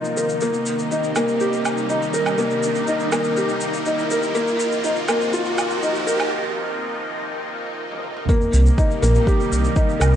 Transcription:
Already playing: C3 D#3 F3 A#3 D#4 F4 A#4, riser
0.05 shaker
0.17 A#4, shaker
0.29 shaker
0.41 C3 G3 A#3, shaker
0.54 shaker
0.66 shaker
0.79 shaker
0.91 D#4, shaker
1.04 shaker
1.16 A#3, low woodblock, shaker
1.28 shaker
1.40 G4, shaker
1.53 shaker
1.65 low woodblock, shaker
1.78 shaker
1.90 D#4, shaker
2.02 shaker
2.14 A#4, shaker
2.26 low woodblock, shaker
2.38 A#3, shaker
2.51 shaker
2.63 shaker
2.75 shaker
2.87 D#4, shaker
3.00 shaker
3.12 A#3, low woodblock, shaker
3.24 shaker
3.37 G4, shaker
3.49 shaker
3.61 shaker
3.74 shaker
3.86 D#4, shaker
3.99 shaker
4.11 A#4, shaker
4.23 shaker
4.34 C3 F3 A#3, shaker
4.48 shaker
4.60 shaker
4.72 shaker
4.84 D#4, shaker
4.96 shaker
5.08 A#3, low woodblock, shaker
5.21 shaker
5.33 F4, shaker
5.45 shaker
5.58 low woodblock, shaker
5.70 shaker
5.83 D#4, shaker
5.95 shaker
6.07 A#4, shaker
6.20 low woodblock, shaker
7.92 high tom
8.04 mid tom
8.17 mid tom
8.28 C3 D#3 G3 A#3 D#4, kick, shaker
8.41 shaker
8.54 C2, shaker
8.66 shaker
8.78 D#4, kick, shaker
8.91 shaker
9.02 A#1 A#3, shaker
9.15 shaker
9.27 G4, kick, shaker
9.40 shaker
9.52 C2, shaker
9.64 shaker
9.76 D#4, kick, shaker
9.89 shaker
10.00 C2 A#4, low woodblock, shaker

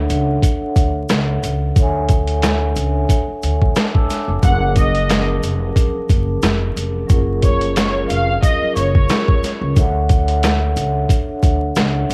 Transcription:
Already playing: D4 A4 C#5 E5 F#5
0.10 C#2, closed hi-hat, shaker
0.43 kick, closed hi-hat, shaker
0.61 muted upright bass stroke
0.76 D2, kick, closed hi-hat, shaker
1.09 C#2, snare, closed hi-hat, shaker
1.43 C#2, closed hi-hat, shaker
1.76 D2 D4 A4 C#5, kick, closed hi-hat, shaker
1.81 E5 G#5
2.09 kick, closed hi-hat, shaker
2.28 closed hi-hat
2.42 snare, closed hi-hat, shaker
2.76 C#2, closed hi-hat, shaker
3.09 kick, closed hi-hat, shaker
3.28 muted upright bass stroke
3.42 D2, closed hi-hat, shaker
3.62 kick
3.75 A5 D6, snare, closed hi-hat, shaker
3.95 A5 E6, kick
4.10 snare, closed hi-hat, shaker
4.27 F1 A5 D6
4.40 F#1 F3 F#3 C#4 F#5, kick, closed hi-hat, shaker
4.45 G#4 A#4
4.76 D#5, kick, closed hi-hat, shaker
4.95 closed hi-hat
5.09 snare, closed hi-hat, shaker
5.43 F1, closed hi-hat, shaker
5.76 kick, closed hi-hat, shaker
5.95 muted upright bass stroke
6.09 F#1, kick, closed hi-hat, shaker
6.42 F1, snare, closed hi-hat, shaker
6.76 F1, closed hi-hat, shaker
7.07 F#1 F#3 C#4 F4, kick, closed hi-hat, shaker
7.12 G#4 A#4
7.42 C#5, kick, closed hi-hat, shaker
7.61 closed hi-hat
7.76 C#5, snare, closed hi-hat, shaker
8.09 F1 F5, closed hi-hat, shaker
8.43 D#5, kick, closed hi-hat, shaker
8.61 muted upright bass stroke
8.76 F#1 C#5, closed hi-hat, shaker
8.95 kick
9.09 snare, closed hi-hat, shaker
9.28 kick
9.44 snare, closed hi-hat, shaker
9.61 C#2
9.74 D2 D4 A4 C#5, kick, closed hi-hat, shaker
9.78 E5 F#5
10.09 kick, closed hi-hat, shaker
10.28 closed hi-hat
10.43 snare, closed hi-hat, shaker
10.76 C#2, closed hi-hat, shaker
11.09 kick, closed hi-hat, shaker
11.28 muted upright bass stroke
11.43 D2, kick, closed hi-hat, shaker
11.76 C#2, snare, closed hi-hat, shaker
12.10 C#2, shaker

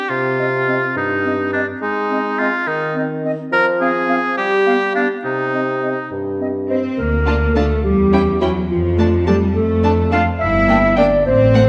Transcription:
Already playing: G4
0.10 C3 F4
0.38 C4 D#5
0.67 C4 D#5
0.96 G2 D#4
1.25 C4 D#5
1.53 C4 D4 D#5
1.82 G#3 D#4
2.10 C4 D#5
2.39 C4 F4 D#5
2.67 D#3 D#4
2.95 C4 D#5
3.23 C4 D#5
3.52 F3 A#4
3.81 C4 G#4 F5
4.08 C4 F5
4.37 G3 G4
4.66 B3 F5
4.95 B3 D4 F5
5.24 C3 D#4
5.53 C4 D#5
5.82 C4 D#5
6.12 G2
6.40 C4 D#5
6.69 C4 C5 D#5
6.97 D2 A#3 A#4
7.26 D4 F4 A5
7.54 A3 D4 F4 A4 A5
7.83 E2 G3 G4
8.13 C#4 E4 G5
8.41 F#3 C#4 E4 F#4 G5
8.69 F2 F3 F4
8.98 A3 D4 A5
9.27 G3 A3 D4 G4 A5
9.55 F2 A3 A4
9.83 A3 D4 A5
10.11 A3 D4 F4 F5 A5
10.39 G1 E4 E5
10.69 A#3 D4 G5
10.96 A#3 D4 D5 G5
11.26 A1 C4 C5
11.54 A3 C4 F#5

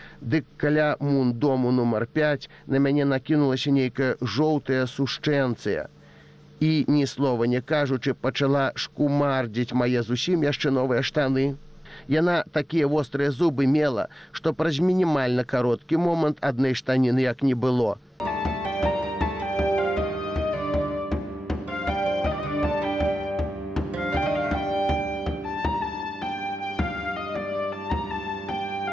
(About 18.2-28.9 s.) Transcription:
Already playing: G2
18.25 A3 A5, frame drum
18.45 A3, frame drum
18.63 G3 G5, frame drum
18.82 A#3 A#5, frame drum
19.03 A#3
19.21 A3 A5, frame drum
19.39 G3 G5, frame drum
19.59 frame drum
19.78 F3 F5, frame drum
19.96 D#3 D#5, frame drum
20.17 frame drum
20.36 frame drum
20.53 D3 D5
20.74 frame drum
21.12 G2, frame drum
21.50 frame drum
21.68 F3 F5, frame drum
21.87 G3 G5, frame drum
22.06 F3, frame drum
22.24 D#3 D#5, frame drum
22.32 D5
22.38 D#5
22.43 D3 D5
22.63 A5, frame drum
22.82 G3 G5, frame drum
23.00 frame drum
23.05 G3
23.20 frame drum
23.39 frame drum
23.76 frame drum
23.93 F3, frame drum
23.98 F5
24.12 G3 G5, frame drum
24.22 D#3 D#5
24.33 F5, frame drum
24.44 A3
24.51 G3 G5, frame drum
24.70 frame drum
24.89 frame drum
25.26 frame drum
25.45 A5, frame drum
25.64 G2 A#5, frame drum
25.82 A5
26.03 frame drum
26.21 G5, frame drum
26.59 G5
26.79 F5, frame drum
27.16 D#5, frame drum
27.35 D5, frame drum
27.72 A5
27.90 A#5, frame drum
28.11 A5
28.29 frame drum
28.48 G5, frame drum
28.87 F5

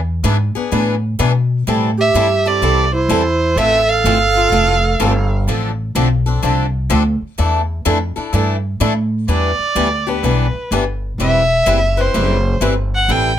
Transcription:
Already playing: E2
0.23 G#2 E3 B3 D4 G#4 B4
0.55 B3 D4 G#4, muted upright bass stroke
0.72 A2 E3 B3 D4 G#4 B4
1.19 B2 E3 B3 D4 G#4 B4
1.67 A2 E3 G3 C4 E4 A4
1.98 G4 E5
2.14 G2 E3 G3 C4 E4 A4
2.45 C4 E4 G4 A4 D5
2.61 C2 E3 G3 C4 E4 A4
2.92 E4 C5
3.09 E2 E3 G3 C4 E4 A4
3.55 A1 E3 A3 C4 F4 A4 E5
3.86 A4 F5
4.04 G1 E3 A3 C4 F4 A4
4.35 C4 F4 A4
4.52 F1 E3 A3 C4 F4 A4
5.00 G1 E3 A3 C4 F4 A4
5.47 A1 D3 F3 C4 D4 A4
5.95 B1 D3 F3 C4 D4 A4
6.26 C4 D4 A4
6.42 C2 D3 F3 C4 D4 A4
6.89 D2 D3 F3 C4 D4 A4
7.21 muted upright bass stroke
7.38 E2 E3 A3 D4 E4 A4
7.85 F2 E3 A3 D4 E4 A4
8.16 D4 E4 A4, muted upright bass stroke
8.33 G2 E3 A3 D4 E4 A4
8.80 A2 E3 A3 D4 E4 A4
9.28 E2 E3 G3 B3 D4 E4 G4 B4 D5
9.59 muted upright bass stroke
9.75 D2 E3 G3 B3 D4 E4 G4 B4
10.07 B3 D4 G4 B4
10.23 B1 E3 G3 B3 D4 E4 G4 B4
10.54 muted upright bass stroke
10.71 G1 E3 G3 B3 D4 E4 G4 B4
11.18 E1 E3 G3 C4 E4 B4 E5
11.66 F#1 E3 G3 C4 E4 B4
11.97 C4 E4 B4 C5
12.14 F#1 E3 G3 C4 E4 B4
12.61 G1 E3 G3 C4 E4 B4
12.95 F#5
13.08 A1 E3 G3 C4 E4 A4 G5

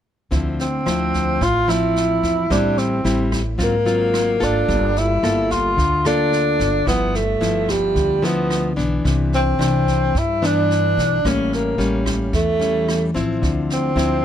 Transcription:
0.31 D2 D3 F3 C4 E4, kick, snare
0.59 C4, snare
0.86 D2 F3 C4 E4, cross-stick, snare
1.14 kick, snare
1.40 A1 A2 F4, kick, snare
1.68 F3 C4 E4, cross-stick, snare
1.96 snare
2.23 E2, kick, snare
2.50 A1 A2 G3 C4 D4 E4, kick, cross-stick, snare
2.78 C4, snare
3.05 A1 G3 C4 E4, snare
3.32 kick, cross-stick, snare
3.58 G#1 G#2 F#3 C4 F4, kick, snare
3.63 A#3
3.86 F#3 C4 F4, snare
4.14 cross-stick, snare
4.40 G#1 A#3 D4 F4 A4, kick, snare
4.68 G1 G3, kick, snare
4.96 E4, snare
5.23 G1 A#3 F4 A4, cross-stick, snare
5.51 F4, kick, snare
5.77 D2 D3, kick, snare
6.05 A#3 D4 F4 A4, cross-stick, snare
6.32 snare
6.59 G1, kick, snare
6.86 G1 G2 F3 B3 E4, kick, cross-stick, snare
7.15 A3, snare
7.41 G1 F3 B3 E4, snare
7.69 G3, kick, cross-stick, snare
7.95 D2 D3, kick, snare
8.22 F3 B3 E4, snare
8.50 cross-stick, snare
8.76 B1 E3 B3 D4, kick, snare
9.05 C2 C3, kick, snare
9.33 C4, snare
9.59 C2 E3 D4, cross-stick, snare
9.87 kick, snare
10.15 G2 E4, kick, snare
10.42 E3 B3 D4, cross-stick, snare
10.70 snare
10.97 B1, kick, snare
11.25 A1 A2 G3 A#3 C#4, kick, cross-stick, snare
11.53 A#3, snare
11.78 A1 G3 A#3 C#4, snare
12.06 kick, cross-stick, snare
12.33 E2 E3 A3, kick, snare
12.60 G3 C#4, snare
12.88 cross-stick, snare
13.14 A1 F3 C4 E4, kick, snare
13.42 D2 D3, kick, snare
13.70 C4, snare
13.95 D2 F3 C4 E4, cross-stick, snare

